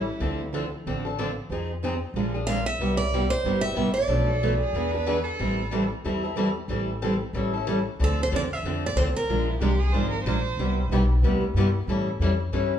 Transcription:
Already playing: E4
0.20 D2 D3 F3 C4 D4 A4
0.54 D3 F3 C4 D4 A4
0.86 A1 D3 F3 C4 D4 A4
1.05 C4 D4 A4
1.19 D3 F3 C4 D4 A4
1.50 F2 F3 C4 D#4 G#4
1.84 F3 C4 D#4 G#4
2.14 A#1 D3 F3 G#3 A#3 D4 F4 G#4 A#4
2.34 A#3 D4 G#4
2.47 D3 F3 G#3 A#3 D4 F4 G#4 A#4 F5
2.66 E5
2.79 C2 C3 G3 B3 E4 G4
2.97 D5
3.14 C3 G3 B3 E4 G4
3.30 C5
3.44 G1 C3 G3 B3 E4 G4
3.61 B3 E4 G4 E5
3.75 A1 C3 G3 B3 E4 G4
3.94 D5
4.08 B1 B2 F3 A3 D4 A4
4.12 B4
4.27 A4
4.43 B2 F3 A3 D4 A4 B4
4.60 G#4
4.73 E2 E3 B3 D4 G#4 B4
4.92 B3 D4 G#4 B4
5.07 E3 B3 D4 G#4 B4
5.24 A4
5.39 A1 E3 G3 C4 E4 A4
5.71 E3 G3 C4 E4 A4
6.04 E2 E3 G3 C4 E4 A4
6.23 C4 E4 A4
6.37 E3 G3 C4 E4 A4
6.68 A1 E3 G3 C4 E4 A4
7.02 E3 G3 C4 E4 A4
7.33 A1 E3 G3 C#4 E4 A4
7.54 C#4 E4 A4
7.67 E3 G3 C#4 E4 A4
7.99 D2 D3 F3 C4 D4 A4
8.04 A4
8.23 C5
8.31 E2 D3 F3 C4 D4 A4
8.36 D5
8.53 E5
8.63 F2 D3 F3 C4 D4 A4
8.86 D5
8.96 D2 D3 F3 C4 D4 A4 C5
9.16 A#4
9.29 A#1 F3 G#3 D4 F4 A#4
9.43 D#4 E4
9.60 C2 F3 G#3 D4 F4 G4 A#4
9.79 G#4
9.92 G#1 F3 G#3 D4 F4 A#4 C5
10.11 A#4
10.25 A#1 F3 G#3 D4 F4 A#4 C5
10.57 C2 C3 G3 B3 E4 G4
10.89 B1 C3 G3 B3 E4 G4
11.22 D2 C3 G3 B3 E4 G4
11.54 G2 C3 G3 B3 E4
11.58 G4
11.87 A2 E3 G3 C#4 E4 A4
12.19 F2 E3 G3 C#4 E4 A4
12.52 G2 E3 G3 C#4 E4 A4

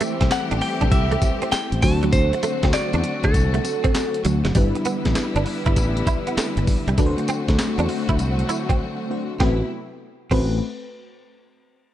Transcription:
Already playing: E3 G3 A3 C4 E4 G4 C5 E5
0.00 A3, closed hi-hat, tambourine
0.21 C2 C4, kick, snare, closed hi-hat
0.31 F#5, snare, clap, closed hi-hat, tambourine
0.51 A1 D4, closed hi-hat
0.61 G5, muted clean electric guitar stroke, open hi-hat
0.81 A1 D4, kick, closed hi-hat
0.92 C2 E5, kick, closed hi-hat, tambourine
1.11 A3, closed hi-hat
1.22 muted clean electric guitar stroke, kick, closed hi-hat, tambourine
1.42 C4, closed hi-hat
1.52 G5, muted clean electric guitar stroke, muted fingered electric bass stroke, snare, clap, closed hi-hat, tambourine
1.72 A1, closed hi-hat
1.82 D2 D3 F#3 A3 C4 D4 F#4 C5 A5, kick, open hi-hat, tambourine
2.03 F#3, closed hi-hat
2.12 C5, kick, closed hi-hat, tambourine
2.33 muted clean electric guitar stroke, closed hi-hat
2.43 A3, closed hi-hat, tambourine
2.63 D2 C4, kick, snare, closed hi-hat
2.73 D5, snare, clap, closed hi-hat, tambourine
2.93 E2 D4, closed hi-hat
3.04 muted clean electric guitar stroke, closed hi-hat
3.23 D2 D4 A4, kick, closed hi-hat
3.34 C2, kick, closed hi-hat, tambourine
3.54 A3, closed hi-hat
3.64 muted clean electric guitar stroke, closed hi-hat, tambourine
3.84 C4, kick, closed hi-hat
3.94 muted clean electric guitar stroke, snare, clap, closed hi-hat, tambourine
4.14 closed hi-hat
4.25 D2 F#3, closed hi-hat, tambourine
4.45 F#1 F#3, snare, closed hi-hat
4.55 G1 D3 E3 G3 B3 D4 E4 B4, kick, closed hi-hat, tambourine
4.75 muted clean electric guitar stroke, closed hi-hat
4.85 B3, closed hi-hat, tambourine
5.05 A1, kick, snare, closed hi-hat
5.15 snare, clap, closed hi-hat, tambourine
5.36 G1 D4, closed hi-hat
5.46 muted clean electric guitar stroke, open hi-hat
5.66 G1 E4, kick, closed hi-hat
5.76 A1, muted clean electric guitar stroke, kick, closed hi-hat, tambourine
5.97 closed hi-hat
6.07 E4, kick, closed hi-hat, tambourine
6.27 B3, closed hi-hat
6.37 A3, muted fingered electric bass stroke, snare, clap, closed hi-hat, tambourine
6.57 G1, muted clean electric guitar stroke, closed hi-hat
6.67 kick, open hi-hat, tambourine
6.87 C2 G3, closed hi-hat
6.97 D2 F#3 A3 C4 D4 F#4 B4, kick, closed hi-hat, tambourine
7.06 C5
7.18 muted clean electric guitar stroke, closed hi-hat
7.28 C4, closed hi-hat, tambourine
7.48 D2, kick, snare, closed hi-hat
7.59 snare, clap, closed hi-hat, tambourine
7.78 E2 D4, closed hi-hat
7.89 muted clean electric guitar stroke, open hi-hat
8.09 D2 E4, kick, closed hi-hat
8.19 C2, muted clean electric guitar stroke, closed hi-hat, tambourine
8.39 closed hi-hat
8.49 E4, closed hi-hat, tambourine
8.69 C4, kick, closed hi-hat
9.10 A3 D4 F#4 C5
9.40 A1 C3 F#3 A3 B3 C4 E4 F#4 B4, kick, snare
10.31 A1 A3 C4 F#4 B4, kick, crash

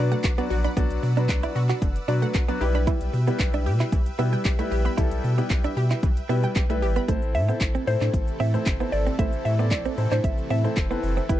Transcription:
Already playing: B2 F#3 B3 D4 F#4 B4 D5 F#5 D6
0.12 A3 F#5, closed hi-hat, shaker
0.24 B1 F#4, kick, clap, closed hi-hat, shaker
0.38 F#3 B3 D4 F#4 B4 D5, closed hi-hat, shaker
0.50 A#1 F#4, muted clean electric guitar stroke, open hi-hat, shaker
0.64 D4 B5, closed hi-hat, shaker
0.76 B1 D3 F#3 B3 D4 F#4 D5 E6, kick, closed hi-hat, shaker
0.90 B1, closed hi-hat, shaker
1.03 B2, muted clean electric guitar stroke, open hi-hat, shaker
1.17 F#3 B3 D4 F#4 B4, closed hi-hat, shaker
1.29 B1, kick, clap, closed hi-hat, shaker
1.43 E4 D5, closed hi-hat, shaker
1.56 B2 F#4, muted clean electric guitar stroke, open hi-hat, shaker
1.69 F#4, clap, closed hi-hat, shaker
1.82 F#1 D3, muted clean electric guitar stroke, kick, closed hi-hat, shaker
1.96 closed hi-hat, shaker
2.08 B2 F#3 B3 D4 F#4 B4 D5, open hi-hat, shaker
2.22 A3 F#5, closed hi-hat, shaker
2.34 B1 F#4, kick, clap, closed hi-hat, shaker
2.48 F#3 B3 D4 F#4 B4 D5, closed hi-hat, shaker
2.61 B1 G3 B3 E4 G4 B4 E5 G5 E6, muted clean electric guitar stroke, open hi-hat, shaker
2.75 D4 B5, closed hi-hat, shaker
2.87 E3 E4, kick, closed hi-hat, shaker
3.01 B1, closed hi-hat, shaker
3.14 B2, muted clean electric guitar stroke, open hi-hat, shaker
3.27 G3 B3 E4 G4 B4, closed hi-hat, shaker
3.40 B1, kick, clap, closed hi-hat, shaker
3.54 D4 E5, closed hi-hat, shaker
3.66 B2 G4, muted clean electric guitar stroke, open hi-hat, shaker
3.80 E4, clap, closed hi-hat, shaker
3.92 B1 E3, muted clean electric guitar stroke, kick, closed hi-hat, shaker
4.06 closed hi-hat, shaker
4.18 B2 G3 B3 E4 G4 B4 E5, open hi-hat, shaker
4.33 G3 G5, closed hi-hat, shaker
4.45 B1 G4, kick, clap, closed hi-hat, shaker
4.59 G3 A3 B3 E4 G4 B4 E5, closed hi-hat, shaker
4.71 A#1 G4, muted clean electric guitar stroke, open hi-hat, shaker
4.85 B3 B5, closed hi-hat, shaker
4.97 B1 E3 G3 B3 E4 G4 A4, kick, closed hi-hat, shaker
5.11 B1, closed hi-hat, shaker
5.24 B2, muted clean electric guitar stroke, open hi-hat, shaker
5.38 G3 B3 E4 G4 B4, closed hi-hat, shaker
5.50 B1, kick, clap, closed hi-hat, shaker
5.64 D4 E5, closed hi-hat, shaker
5.77 B2 G4, muted clean electric guitar stroke, open hi-hat, shaker
5.91 E4, clap, closed hi-hat, shaker
6.03 B1 E3, muted clean electric guitar stroke, kick, closed hi-hat, shaker
6.17 closed hi-hat, shaker
6.29 B2 G3 B3 E4 G4 B4 E5, open hi-hat, shaker
6.43 G3 G5, closed hi-hat, shaker
6.55 B1 G4, kick, clap, closed hi-hat, shaker
6.69 G3 A3 B3 E4 G4 B4 E5, closed hi-hat, shaker
6.82 G#1 G4, muted clean electric guitar stroke, open hi-hat, shaker
6.96 B3 B5, closed hi-hat, shaker
7.08 A1 C3 E3 A3 C4 E4 A4 C5, kick, closed hi-hat, shaker
7.22 shaker
7.35 A2 E5, muted clean electric guitar stroke, open hi-hat, shaker
7.48 B3 C4 E4 A4 C5, shaker
7.61 A1, kick, clap, closed hi-hat, shaker
7.75 C4, shaker
7.87 A2 C4 E4 A4 C5, muted clean electric guitar stroke, open hi-hat, shaker
8.01 A2 D4, clap, shaker
8.14 A1, muted clean electric guitar stroke, kick, closed hi-hat, shaker
8.28 shaker
8.40 A2 C4 E5, open hi-hat, shaker
8.54 A3 C4 E4 A4 C5, shaker
8.66 G1, kick, clap, closed hi-hat, shaker
8.80 B3 C4 E4 A4 C5, shaker
8.92 G#1 D5, muted clean electric guitar stroke, open hi-hat, shaker
9.06 C4, shaker
9.19 A1 A3 C4 E4 A4 C5 E5, kick, closed hi-hat, shaker
9.33 shaker
9.45 A2 E5, muted clean electric guitar stroke, open hi-hat, shaker
9.59 B3 C4 E4 A4 D5, shaker
9.71 A1 D5, kick, clap, closed hi-hat, shaker
9.85 C4, shaker
9.98 A2 C4 E4 A4 C5, muted clean electric guitar stroke, open hi-hat, shaker
10.11 A2 D4 C5, clap, shaker
10.24 A1 E5, muted clean electric guitar stroke, kick, closed hi-hat, shaker
10.38 shaker
10.50 A2 C4 E5, open hi-hat, shaker
10.64 A3 C4 E4 A4 C5, shaker
10.77 F1, kick, clap, closed hi-hat, shaker
10.90 B3 C4 E4 A4 B4, shaker
11.03 F#1, muted clean electric guitar stroke, open hi-hat, shaker
11.17 C4, shaker
11.29 G1 B2 G3 B3 E4 G4 B4, kick, closed hi-hat, shaker

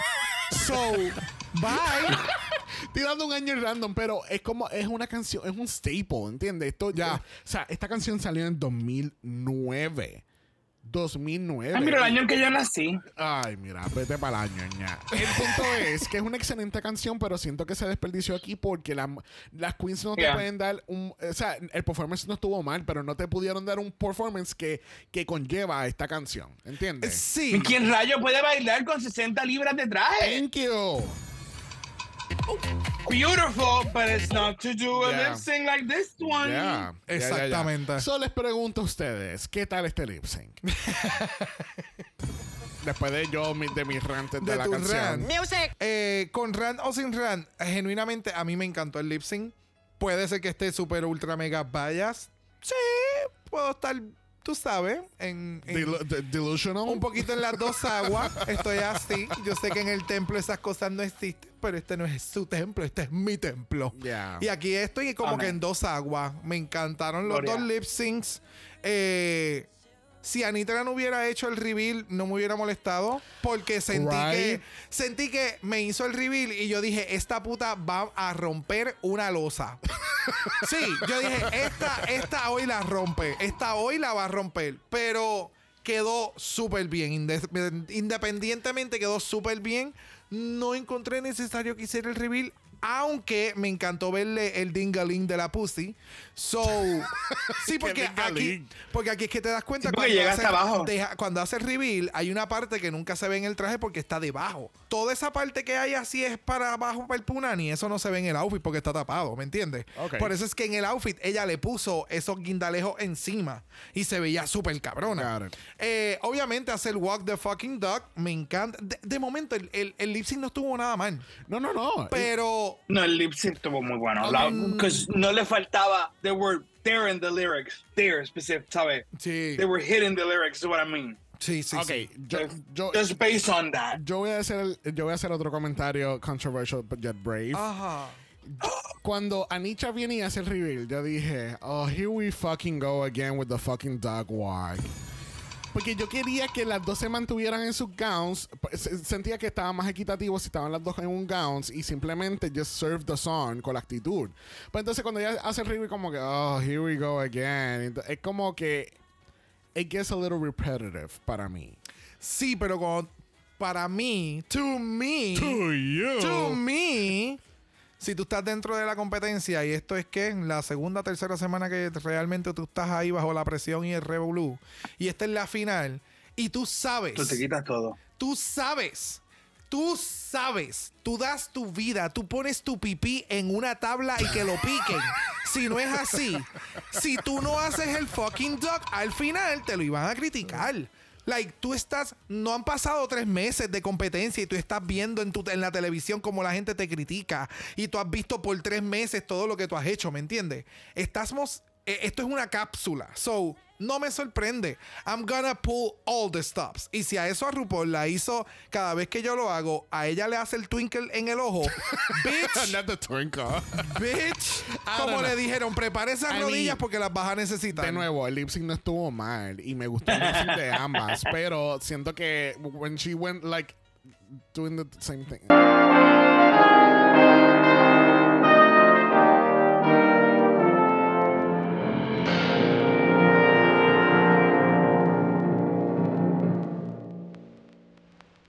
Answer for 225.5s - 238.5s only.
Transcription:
Already playing: A#1 A#2 F3 C4 D4 F5
225.89 A#2 F3 C4 D4 C5
226.38 F5
226.51 C2 D#3 C4 D#4 G#4
227.12 D#3 C4 D#4 C5
227.62 C5
227.76 D#3 C4 D#4 C5
228.41 D2 C3 C4 D#4 D#5
228.76 F3
228.93 C5
229.10 D#2 D#3 G3 A#3 D#4 G4
229.81 G2 D#3 G3 A#3 D#4 A#4
230.19 D#3
230.40 G4
230.56 F2 C3 F3 F4 A4
230.68 F2
230.78 F2
230.88 F2
230.98 F2
231.08 F2
231.18 F2
231.28 F2
231.38 F2
231.42 F3
231.48 F2
231.59 F2
231.69 F2
231.81 F2 A3
231.91 F2
232.02 F2
232.14 F2
232.25 A#1 A#2 D3 F3 C4 A#4, concert bass drum, crash
232.33 A#2
232.41 A#2
232.49 A#2
232.56 A#2
232.64 A#2
232.72 A#2
232.79 A#2
232.87 A#2
232.95 A#2
233.03 A#2
233.11 A#2
233.19 A#2
233.26 A#2
233.35 A#2
233.42 A#2
233.50 A#2
233.58 A#2
233.65 A#2
233.74 A#2
233.80 A#2
233.88 A#2
233.96 A#2
234.04 A#2
234.11 A#2
234.20 A#2
234.27 A#2
234.35 A#2
234.42 A#2
234.51 A#2
234.59 A#2
234.68 A#2
234.75 A#2
234.83 A#2
234.91 A#2
234.99 A#2
235.06 A#2
235.14 A#2
235.21 A#2
235.29 A#2
235.36 A#2
235.44 A#2
235.52 A#2
235.59 A#2
235.66 A#2
235.74 A#2
235.82 A#2
235.89 A#2
235.97 A#2
236.04 A#2
236.11 A#2
236.19 A#2
236.27 A#2
236.35 A#2
236.43 A#2
236.50 A#2

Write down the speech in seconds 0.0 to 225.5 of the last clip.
so, bye. Estoy dando un año random, pero es como, es una canción, es un staple, ¿entiendes? Esto Ya. O sea, esta canción salió en 2009. 2009. Ah, mira, el año en que yo nací. Ay, mira, vete para el año, ña. El punto es que es una excelente canción, pero siento que se desperdició aquí porque la- las queens no te Yeah. pueden dar un... O sea, el performance no estuvo mal, pero no te pudieron dar un performance que, que conlleva a esta canción, ¿entiendes? Sí. ¿Y quién rayo puede bailar con 60 libras de traje? Thank you. Beautiful, but it's not to do a Yeah. lip sync like this one. Exactamente. So les pregunto a ustedes, ¿qué tal este lip sync? Después de yo, de mis rantes de, De la canción. rant. Eh, con Rand o sin Rand, genuinamente a mí me encantó el lip sync. Puede ser que esté súper ultra mega bias. Sí, puedo estar, tú sabes, en, delusional. un poquito en las dos aguas. Estoy así. Yo sé que en el templo esas cosas no existen, pero este no es su templo, este es mi templo. Ya. Y aquí estoy como Amén. que en dos aguas. Me encantaron los Gloria. dos lip syncs. Eh, si Anitra no hubiera hecho el reveal, no me hubiera molestado. Porque sentí Right. que sentí que me hizo el reveal y yo dije, esta puta va a romper una losa. sí, yo dije, esta, esta hoy la rompe. Esta hoy la va a romper. Pero quedó súper bien. Inde- independientemente quedó súper bien. No encontré necesario que hiciera el reveal. Aunque me encantó verle el dingaling de la pussy. So, sí, porque aquí, porque aquí es que te das cuenta Sí, porque llega hace, hasta abajo. deja- cuando hace el reveal, hay una parte que nunca se ve en el traje porque está debajo. Toda esa parte que hay así es para abajo para el punani. Eso no se ve en el outfit porque está tapado, ¿me entiendes? Por eso es que en el outfit ella le puso esos guindalejos encima y se veía súper cabrona. Eh, obviamente hace el walk the fucking duck. Me encanta. De, de momento, el, el, el lip sync no estuvo nada mal. No, no, no. Pero No, el lip sync estuvo muy bueno. La- no le faltaba. They were there in the lyrics. There, specific, ¿sabes? sí, They were hitting the lyrics, is what I mean. sí, sí. ok, sí. yo, Just, yo, just based on that. yo voy a hacer el- yo voy a hacer otro comentario controversial but yet brave. Ajá. Cuando Anicha viene y hace el reveal, yo dije, oh, here we fucking go again with the fucking dog walk. Porque yo quería que las dos se mantuvieran en sus gowns. Sentía que estaba más equitativo si estaban las dos en un gowns y simplemente just serve the song con la actitud. Pues entonces cuando ella hace el reveal, como que, oh, here we go again. Es como que it gets a little repetitive para mí. Sí, pero con- para mí, to me, you. to me, si tú estás dentro de la competencia y esto es que la segunda, tercera semana que realmente tú estás ahí bajo la presión y el revolú y esta es la final y tú sabes, Tú te quitas todo. tú sabes, tú sabes, tú das tu vida, tú pones tu pipí en una tabla y que lo piquen. si no es así, si tú no haces el fucking duck, al final te lo iban a criticar. Like, tú estás, no han pasado tres meses de competencia y tú estás viendo en, tu, en la televisión cómo la gente te critica y tú has visto por tres meses todo lo que tú has hecho, ¿me entiendes? Estamos, esto es una cápsula. So, no me sorprende. I'm gonna pull all the stops. Y si a eso a RuPaul la hizo cada vez que yo lo hago, a ella le hace el twinkle en el ojo. bitch, Not the twinkle. bitch. I Como le know. dijeron, prepare esas I rodillas mean, porque las vas a necesitar. De nuevo, el lip sync no estuvo mal y me gustó el lip sync de ambas, pero siento que when she went like doing the same thing.